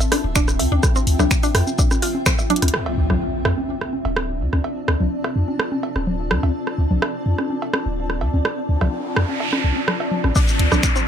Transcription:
Already playing: C4 F4 E5 G5
0.00 cowbell, shaker
0.12 D4, cross-stick, open hi-hat, high conga
0.24 D1
0.36 D4, finger snap, kick, shaker
0.48 cross-stick, shaker
0.59 D2, open hi-hat, cowbell
0.72 D2 D4, high conga
0.83 kick, cross-stick, shaker
0.96 C4, shaker
1.07 D2, open hi-hat
1.19 C2 D4, cross-stick, cowbell, low conga, shaker
1.31 finger snap, kick, shaker
1.43 D4, open hi-hat, shaker
1.54 F2, cross-stick, open hi-hat
1.67 high conga, shaker
1.78 D4, kick, cowbell, shaker
1.91 cross-stick, high conga, shaker
2.02 F4, open hi-hat
2.15 high conga
2.26 C4, finger snap, kick, cross-stick, low conga, shaker
2.39 cowbell, shaker
2.50 D4, closed hi-hat, low conga
2.56 closed hi-hat
2.62 D2, cross-stick, closed hi-hat, high conga
2.68 closed hi-hat
2.74 C4 D4, cross-stick, impact
2.86 cowbell
2.97 D2
3.03 F4
3.10 C2, cross-stick, low conga
3.45 F2, cross-stick, cowbell
3.58 D5, high conga
3.69 high conga
3.81 cross-stick
3.93 high conga
4.02 D1 A5, cowbell
4.17 cross-stick
4.40 D2
4.53 D2, cross-stick, high conga
4.64 cowbell
4.88 D2, cross-stick
5.00 C2, low conga
5.24 cross-stick, cowbell
5.36 F2
5.48 high conga
5.60 cross-stick
5.72 high conga
5.83 cowbell
5.96 D1, cross-stick, high conga
6.07 low conga
6.31 D2, cross-stick, low conga
6.43 D2, cowbell, high conga
6.67 cross-stick
6.78 D2
6.91 C2, low conga
7.02 cross-stick, cowbell
7.26 F2
7.38 cross-stick, high conga
7.50 high conga
7.62 cowbell
7.74 cross-stick, high conga
7.86 D1
8.10 cross-stick
8.21 D2, cowbell
8.34 D2, high conga
8.45 cross-stick, noise sweep
8.69 D2
8.81 C2, cross-stick, cowbell, low conga
9.16 F2, cross-stick
9.29 high conga
9.40 cowbell
9.53 cross-stick, high conga
9.64 C2
9.76 high conga
9.88 cross-stick, low conga
10.00 cowbell
10.12 low conga
10.24 A1, cross-stick, high conga
10.36 D4, kick, downlifter, shaker
10.48 shaker
10.59 D2, closed hi-hat
10.72 C2 D4, cross-stick, low conga, shaker
10.83 finger snap, kick, shaker
10.96 C4, shaker

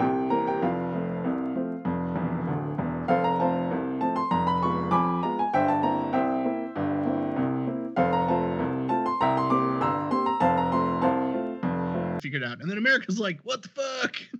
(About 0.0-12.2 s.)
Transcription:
0.00 C2 C3 G4 G5
0.30 E3 A#3 C4 A#4 A#5
0.47 G4 G5
0.62 F1 F2 F4 F5
0.93 F3 A3 C4
1.24 C2 C3
1.55 F3 A3 C4
1.85 F1 F2
2.16 E1 E2
2.47 D1 D2
2.78 E1 E2
3.08 F1 F2 A4 C5 F5
3.24 A#5
3.40 F3 A3 C4 C5 F5 A5
3.71 C2 C3
4.01 F3 A3 C4 A5
4.16 C6
4.31 F1 F2 A#5
4.47 B5
4.62 G#3 B3 F4 C#6
4.91 F2 F3 G#5 B5 D6
5.23 G#3 B3 F4 A#5
5.39 G#5
5.53 G1 G2 C5 E5 G5
5.68 A5
5.83 A#3 C4 E4 A#5
6.13 C2 C3 C5 E5 G5
6.45 A#3 C4 E4
6.76 G1 G2
7.05 A#3 C4 E4
7.36 C2 C3
7.67 A#3 C4 E4
7.96 F1 F2 A4 C5 F5
8.13 A#5
8.28 A3 C4 F4 C5 F5 A5
8.59 C2 C3
8.89 A3 C4 F4 A5
9.06 C6
9.21 C2 C3 E5 G5 A#5
9.37 C6
9.50 A#3 C4 G4 D6
9.81 G1 G2 A#5 C6 E6
10.11 A#3 C4 G4 C6
10.26 A#5
10.40 F1 F2 C5 F5 A5
10.57 A#5
10.72 A3 C4 F4 C6
11.02 C2 C3 C5 F5 A5
11.33 A3 C4 F4
11.63 F1 F2
11.94 A3 C4 F4

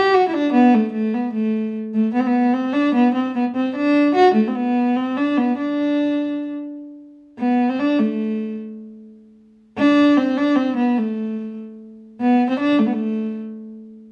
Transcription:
Already playing: G4
0.14 F#4
0.28 E4
0.34 D4
0.53 B3
0.74 A3
0.92 A3
1.14 B3
1.33 A3
1.94 A3
2.13 B3
2.20 C4
2.27 B3
2.54 C4
2.73 D4
2.95 B3
3.14 C4
3.36 B3
3.55 C4
3.76 D4
4.15 F#4
4.34 A3
4.48 C4
4.55 B3
4.96 C4
5.17 D4
5.38 B3
5.58 D4
7.39 B3
7.69 C4
7.79 D4
7.99 A3
9.78 D4
10.17 C4
10.37 D4
10.56 C4
10.77 B3
10.98 A3
12.20 B3
12.49 C4
12.60 D4
12.79 A3
12.87 B3
12.93 A3

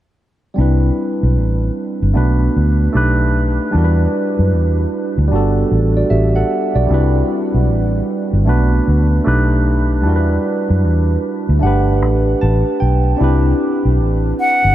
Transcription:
0.54 G3 C4 D4
0.58 C2 E4 B4
1.23 B1
1.38 A1
2.02 G1
2.14 B1 A3 B3 D4 F#4 B4
2.56 D2
2.92 B1 A3 D4 D#4 G4
2.97 B4
3.71 G3 D4 E4
3.75 E2 F#4 A#4
3.84 B4
4.39 F#2
4.54 E2
5.18 D2
5.28 G3 A3 D4
5.32 G1 F#4 A4
5.36 B3
5.72 A1
5.97 F#4 D5
6.10 A1 G4 E5
6.36 A4 F#5
6.75 B1 F#4 D5
6.86 G3 C4 D4
6.90 C2 E4 B4
7.54 B1
7.69 A1
8.33 G1
8.45 B1 A3 B3 D4 F#4 B4
8.88 D2
9.24 B1 A3 D4 D#4 G4 B4
10.01 G3 D4 E4
10.06 E2 F#4 A#4
10.16 B4
10.70 F#2
10.85 E2
11.49 D2
11.59 G1 A3 D4 F#5
11.65 G4 B4
12.02 A1
12.41 A1 A5
12.80 B1 G5
13.17 C4 D4 E4
13.21 C2 G4 B4
13.85 B1
14.00 A1
14.40 F#5
14.65 G1

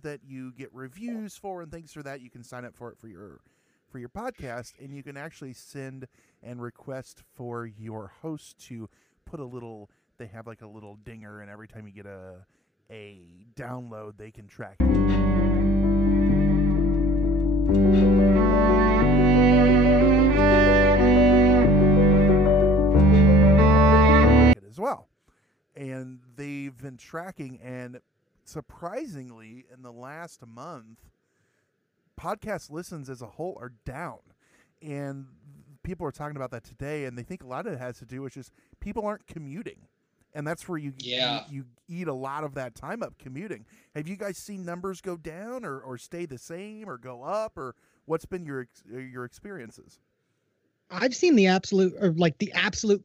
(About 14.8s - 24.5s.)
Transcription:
Already playing: C2 G2 C4 E4
14.89 G1 G2 F#3
15.13 D4
15.36 E4
15.59 G3 D4
15.83 E4
16.06 D4
16.29 D3
16.52 D4
16.76 E4
16.99 D4
17.23 E4
17.45 D4
17.69 G1 G2 G3
17.85 F#4
18.02 B4
18.18 D5
18.35 A3 F#4
18.52 D5
18.69 F#4
18.85 D4
19.01 D3 B3
19.18 F#4
19.35 B4
19.52 D5
19.69 F#4
19.85 D5
20.00 C4 F#4
20.18 D4
20.33 G2 D4
20.51 F#4
20.66 B4
20.83 D5
20.99 B3 F#4
21.16 D5
21.32 F#4
21.49 D4
21.64 D3 G3
21.81 F#4
21.97 B4
22.13 D5
22.29 F#4
22.46 D5
22.61 F#4
22.78 D4
22.94 D2 G3
23.11 A4
23.27 C5
23.43 D5
23.58 A3 A4
23.76 D5
23.92 A4
24.08 D4
24.23 A2 B3
24.40 A4

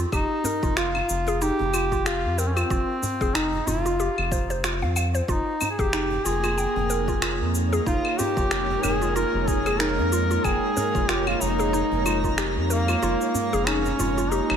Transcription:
0.00 F4
0.12 F1 D#4 G4, kick, cabasa, claves
0.44 A#4, djembe tone, djembe bass, cabasa
0.63 F1 F4, kick, cabasa
0.77 F4, finger snap, cabasa
0.95 djembe tone, claves
1.09 F1, cabasa
1.27 G#4, djembe slap, cabasa
1.42 D#4 G4, cabasa
1.59 F1, djembe tone
1.74 F4, cabasa, claves
1.92 F4, kick, cabasa
2.06 F4 G4, finger snap, cabasa
2.24 F2
2.38 C4 A#4, cabasa
2.46 C#4
2.54 C4 F4, cabasa, claves
2.70 F1 F4, kick, cabasa
3.02 djembe tone, djembe bass, cabasa
3.21 F1 G#4, kick, cabasa
3.34 D#4, finger snap, cabasa, claves
3.53 djembe tone
3.67 F1 F4, djembe bass, cabasa
3.85 F4, djembe slap, cabasa
4.00 G4, cabasa
4.18 F1, claves
4.32 C5, kick, djembe tone, cabasa
4.50 C5, djembe slap, cabasa
4.64 F4, finger snap, cabasa
4.82 F2 F5, djembe tone
4.96 F5, cabasa, claves
5.15 C5, cabasa
5.28 F1 A#3 D#4 F4 A#4, kick, cabasa
5.61 djembe tone, djembe bass, cabasa, claves
5.70 G#4
5.79 F1 G4 G#4, kick, cabasa
5.93 D#4, finger snap, cabasa
6.11 djembe tone
6.24 F1 D#4 F4 G#4, cabasa
6.36 C#5
6.43 F4, djembe slap, cabasa, claves
6.58 G5, cabasa
6.76 F1, djembe tone
6.90 A#4, cabasa
7.08 F4, kick, cabasa
7.21 G#3 F4, finger snap, cabasa, claves
7.40 F2
7.55 cabasa
7.73 G#4, cabasa
7.86 F1 D#4 F4, kick, cabasa
8.05 claves
8.19 F4 G4, djembe tone, djembe bass, cabasa
8.37 F1 F4, kick, cabasa
8.51 G4, finger snap, cabasa
8.70 djembe tone
8.83 F1 G#4 A#4, djembe bass, cabasa, claves
9.02 F4, djembe slap, cabasa
9.16 F4 A#4, cabasa
9.34 F1
9.48 G#4, kick, cabasa
9.66 G#4, djembe slap, cabasa, claves
9.80 D#4 A#4, finger snap, cabasa
9.98 F2, djembe tone
10.12 F4, cabasa
10.31 F4, cabasa
10.44 F1 G#4 G5, kick, cabasa, claves
10.77 A#4, djembe tone, djembe bass, cabasa
10.95 F1 F4, kick, cabasa
11.09 F4 G4, finger snap, cabasa
11.27 F4, djembe tone, claves
11.41 F1 D#4, cabasa
11.59 G#4, djembe slap, cabasa
11.73 D#4, cabasa
11.92 F1, djembe tone
12.06 F4, cabasa, claves
12.24 F4, kick, cabasa
12.38 G4, finger snap, cabasa
12.56 F2
12.70 A#3 A#4, cabasa
12.88 F4, cabasa, claves
13.03 F1 F4, cabasa
13.21 cabasa
13.34 djembe tone, djembe bass, cabasa
13.53 F1 G#4, cabasa
13.67 C#4 D#4, finger snap, cabasa, claves
13.84 djembe tone, cabasa
13.99 F1 F4, djembe bass, cabasa
14.18 F4, djembe slap, cabasa
14.31 D#4 G4, cabasa
14.50 F1, finger snap, claves

